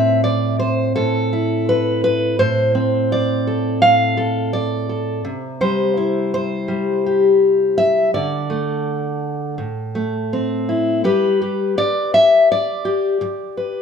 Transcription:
0.00 0.96 A2 medium
0.00 2.74 C4 medium
0.00 0.23 E5 medium
0.24 0.59 D5 medium
0.59 0.95 C5 medium
0.96 2.38 A2 soft
0.96 2.39 A4 medium
1.33 2.35 E4 soft
1.69 2.03 B4 medium
2.04 2.39 B4 medium
2.39 3.81 A2 medium
2.39 3.46 C5 medium
2.75 5.60 C4 medium
3.12 3.81 D5 medium
3.47 4.16 A4 soft
3.82 5.24 A2 soft
3.82 4.53 F5 medium
4.17 4.88 A4 soft
4.53 5.25 D5 medium
4.89 5.21 A4 soft
5.25 8.09 C3 medium
5.61 6.67 G3 medium
5.61 6.33 C5 medium
5.97 8.09 E4 soft
6.34 7.77 C5 medium
6.68 8.08 G3 medium
7.06 8.10 G4 soft
7.78 8.13 E5 medium
8.14 9.58 D3 medium
8.14 9.58 D5 medium
8.50 9.54 A3 medium
9.58 11.04 A2 medium
9.95 11.00 A3 medium
10.33 11.04 C4 soft
10.69 11.05 E4 soft
11.04 11.78 G3 medium
11.04 11.41 G4 soft
11.04 12.50 B4 medium
11.42 12.84 G4 soft
11.78 12.14 D5 medium
11.78 muted steel-string acoustic guitar stroke medium
12.14 12.50 E5 loud
12.52 13.81 D5 medium
12.85 13.81 G4 medium
13.21 muted steel-string acoustic guitar stroke medium
13.57 13.81 B4 soft

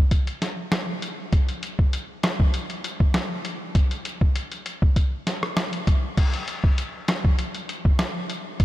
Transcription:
0.11 kick medium
0.11 closed hi-hat medium
0.27 closed hi-hat medium
0.42 snare medium
0.42 closed hi-hat medium
0.72 cross-stick medium
0.72 snare loud
0.72 closed hi-hat medium
1.02 closed hi-hat medium
1.33 kick loud
1.33 closed hi-hat medium
1.49 closed hi-hat medium
1.63 closed hi-hat medium
1.79 kick medium
1.93 closed hi-hat medium
2.23 cross-stick medium
2.23 snare loud
2.23 closed hi-hat medium
2.40 kick loud
2.54 closed hi-hat medium
2.70 closed hi-hat medium
2.84 closed hi-hat medium
3.00 kick loud
3.14 cross-stick medium
3.14 snare loud
3.14 closed hi-hat medium
3.45 closed hi-hat medium
3.75 kick loud
3.75 closed hi-hat medium
3.91 closed hi-hat soft
4.05 closed hi-hat medium
4.21 kick medium
4.36 closed hi-hat medium
4.52 closed hi-hat medium
4.66 closed hi-hat medium
4.82 kick loud
4.96 kick medium
4.96 closed hi-hat medium
5.27 snare medium
5.27 closed hi-hat medium
5.43 cross-stick loud
5.57 cross-stick medium
5.57 snare loud
5.57 closed hi-hat medium
5.73 closed hi-hat medium
5.87 kick loud
5.87 closed hi-hat medium
6.17 kick loud
6.17 closed hi-hat medium
6.17 crash loud
6.34 closed hi-hat medium
6.48 closed hi-hat medium
6.64 kick loud
6.78 closed hi-hat medium
7.08 cross-stick medium
7.08 snare loud
7.08 closed hi-hat medium
7.25 kick loud
7.39 closed hi-hat medium
7.55 closed hi-hat medium
7.69 closed hi-hat medium
7.85 kick loud
7.99 cross-stick medium
7.99 snare loud
7.99 closed hi-hat medium
8.30 closed hi-hat medium
8.60 kick loud
8.60 closed hi-hat medium

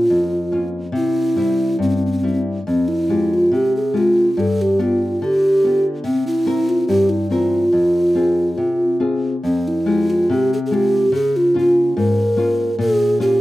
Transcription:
0.00 0.35 A#3 soft
0.00 0.35 C#4 soft
0.00 0.36 F4 soft
0.00 0.68 F4 medium
0.10 0.92 F2 soft
0.52 0.86 A#3 soft
0.52 0.86 C#4 soft
0.52 0.86 F4 soft
0.92 1.76 C3 medium
0.96 1.77 E4 medium
1.36 2.05 G3 soft
1.36 2.05 C4 soft
1.36 2.06 E4 soft
1.79 2.63 G2 soft
1.79 1.88 C4 medium
1.89 1.95 C4 soft
1.97 2.03 C4 medium
2.06 2.11 C4 medium
2.12 2.18 C4 medium
2.19 2.25 C4 soft
2.23 2.58 G3 soft
2.23 2.58 C4 soft
2.23 2.33 C4 medium
2.23 2.58 E4 soft
2.33 2.40 C4 soft
2.67 3.51 F2 medium
2.67 2.90 C4 medium
2.88 3.35 E4 medium
3.09 3.78 G#3 soft
3.09 3.79 F4 soft
3.09 3.78 G4 soft
3.34 3.53 F4 medium
3.52 4.34 C3 medium
3.52 3.73 G4 medium
3.76 3.99 G#4 medium
3.94 4.28 G#3 soft
3.94 4.28 F4 soft
3.94 4.41 F4 medium
3.94 4.29 G4 soft
4.37 5.18 G2 medium
4.37 4.63 A4 medium
4.62 4.82 G4 medium
4.79 5.45 B3 soft
4.79 5.46 F4 soft
4.79 5.26 F4 medium
4.79 5.46 G4 soft
5.22 6.02 D3 medium
5.22 5.85 G4 medium
5.64 5.97 B3 soft
5.64 5.97 F4 soft
5.64 5.97 G4 soft
6.04 6.85 C3 medium
6.04 6.24 C4 medium
6.27 6.71 E4 medium
6.46 7.13 C4 soft
6.46 7.13 E4 soft
6.46 7.13 A#4 medium
6.69 6.88 F4 medium
6.88 7.69 G2 medium
6.88 7.11 G4 medium
7.10 7.30 E4 medium
7.30 7.64 E3 soft
7.30 7.63 C4 soft
7.30 8.96 F4 medium
7.30 7.64 A#4 soft
7.72 8.54 F2 medium
8.15 8.83 C4 soft
8.15 8.83 F4 soft
8.15 8.84 G#4 soft
8.57 9.41 C3 medium
9.00 9.35 C4 soft
9.00 9.35 F4 soft
9.00 9.35 G#4 soft
9.43 10.27 F2 medium
9.43 9.69 C4 medium
9.68 10.12 E4 medium
9.86 10.54 G#3 soft
9.86 10.54 F4 soft
9.86 10.54 G4 soft
10.10 10.30 F4 medium
10.29 11.11 C3 medium
10.29 10.50 G4 medium
10.53 10.59 G#4 medium
10.66 10.76 G#4 medium
10.71 11.05 G#3 soft
10.71 11.05 F4 soft
10.71 11.06 G4 soft
10.71 11.14 G4 medium
11.12 11.93 C#3 medium
11.12 11.38 G#4 medium
11.36 11.56 F4 medium
11.54 12.20 A#3 soft
11.54 12.21 C#4 soft
11.54 12.21 F4 medium
11.59 11.95 F4 medium
11.97 12.77 G#2 medium
11.97 12.76 A#4 medium
12.37 12.70 A#3 soft
12.37 12.70 C#4 soft
12.37 12.71 F4 soft
12.79 13.40 A#2 medium
12.79 13.18 G#4 medium
13.20 13.40 A#3 soft
13.20 13.40 C#4 soft
13.20 13.40 F4 medium
13.20 13.40 G4 medium

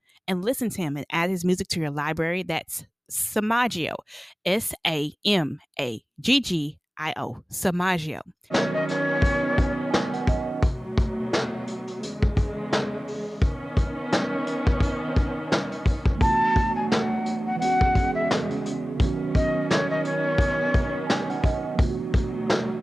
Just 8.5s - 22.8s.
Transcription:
8.50 10.57 D#3 medium
8.50 10.60 D#3 medium
8.50 10.58 F#3 medium
8.50 10.59 B3 medium
8.50 10.60 B3 medium
8.50 10.60 C#4 medium
8.50 10.61 F#4 medium
8.50 8.71 C#5 medium
8.50 closed hi-hat medium
8.54 snare loud
8.54 snare medium
8.74 8.87 D#5 medium
8.88 9.89 C#5 loud
8.88 snare soft
8.88 closed hi-hat medium
9.22 kick loud
9.22 closed hi-hat loud
9.58 kick medium
9.58 closed hi-hat medium
9.91 10.10 G#5 medium
9.91 snare loud
9.91 closed hi-hat medium
10.13 10.27 F#5 medium
10.13 closed hi-hat medium
10.27 10.61 D#5 medium
10.27 kick medium
10.27 closed hi-hat medium
10.61 12.00 D2 medium
10.61 12.00 B2 medium
10.61 12.00 F#3 medium
10.61 kick loud
10.61 closed hi-hat medium
10.98 kick loud
10.98 closed hi-hat medium
11.33 snare loud
11.33 snare medium
11.33 closed hi-hat medium
11.67 closed hi-hat medium
11.87 closed hi-hat medium
12.02 13.40 E2 medium
12.02 13.40 C#3 medium
12.02 13.40 G#3 loud
12.02 closed hi-hat medium
12.23 kick loud
12.37 kick medium
12.37 closed hi-hat medium
12.73 snare loud
12.73 snare medium
12.73 closed hi-hat medium
13.07 open hi-hat medium
13.42 16.18 D#3 medium
13.42 16.18 B3 medium
13.42 16.18 C#4 loud
13.42 kick loud
13.42 closed hi-hat loud
13.77 kick medium
13.77 closed hi-hat medium
14.12 snare loud
14.12 snare medium
14.12 closed hi-hat medium
14.46 closed hi-hat medium
14.66 kick loud
14.66 closed hi-hat medium
14.80 kick loud
14.80 closed hi-hat medium
15.16 kick loud
15.16 closed hi-hat medium
15.52 snare loud
15.52 closed hi-hat medium
15.71 closed hi-hat medium
15.86 kick medium
15.86 closed hi-hat medium
16.06 kick loud
16.16 17.55 E3 medium
16.16 17.56 A3 medium
16.20 17.60 D2 medium
16.20 17.60 B2 medium
16.20 17.60 F#3 medium
16.20 17.57 B3 medium
16.20 17.58 D4 medium
16.20 16.72 A5 loud
16.20 kick loud
16.20 closed hi-hat medium
16.25 16.30 F4 medium
16.31 17.63 F#4 medium
16.56 kick medium
16.56 closed hi-hat medium
16.76 16.89 G#5 medium
16.90 17.42 F#5 medium
16.90 snare loud
16.90 snare medium
16.90 closed hi-hat medium
17.26 closed hi-hat medium
17.46 17.59 F#5 medium
17.56 18.95 E3 medium
17.56 18.96 G#3 medium
17.56 18.11 F#5 loud
17.60 18.98 E2 medium
17.60 18.98 C#3 medium
17.60 18.98 G#3 medium
17.60 18.97 B3 medium
17.60 18.98 C#4 medium
17.60 closed hi-hat loud
17.65 18.99 F#4 medium
17.81 kick loud
17.95 kick loud
17.95 closed hi-hat medium
18.15 18.29 E5 medium
18.31 snare loud
18.31 closed hi-hat medium
18.50 closed hi-hat medium
18.66 closed hi-hat medium
18.96 21.73 D#3 medium
18.96 21.74 F#3 medium
18.96 21.76 B3 medium
18.96 kick loud
18.96 closed hi-hat loud
19.00 21.76 D#3 medium
19.00 21.75 B3 medium
19.00 21.76 C#4 medium
19.00 21.77 C#4 medium
19.05 21.78 F#4 medium
19.35 19.66 D#5 medium
19.35 kick medium
19.35 closed hi-hat medium
19.69 19.87 C#5 medium
19.69 snare loud
19.69 snare medium
19.69 closed hi-hat medium
19.90 20.03 D#5 medium
20.05 21.05 C#5 loud
20.05 closed hi-hat medium
20.38 kick loud
20.38 closed hi-hat medium
20.74 kick loud
20.74 closed hi-hat medium
21.07 21.26 G#5 medium
21.07 snare loud
21.07 snare medium
21.07 closed hi-hat medium
21.30 21.44 F#5 medium
21.30 closed hi-hat medium
21.44 21.77 D#5 medium
21.44 kick medium
21.44 closed hi-hat medium
21.74 22.82 D2 medium
21.74 22.82 B2 medium
21.74 22.82 E3 medium
21.74 22.82 F#3 medium
21.74 22.82 A3 medium
21.79 22.82 B3 medium
21.79 22.82 D4 medium
21.79 kick loud
21.79 closed hi-hat loud
21.83 21.88 F4 medium
21.90 22.82 F#4 medium
22.14 kick loud
22.14 closed hi-hat medium
22.49 snare loud
22.49 snare medium
22.49 closed hi-hat medium

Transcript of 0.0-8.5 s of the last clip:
and listen to him and add his music to your library. That's Samaggio, S A M A G G I O, Samaggio.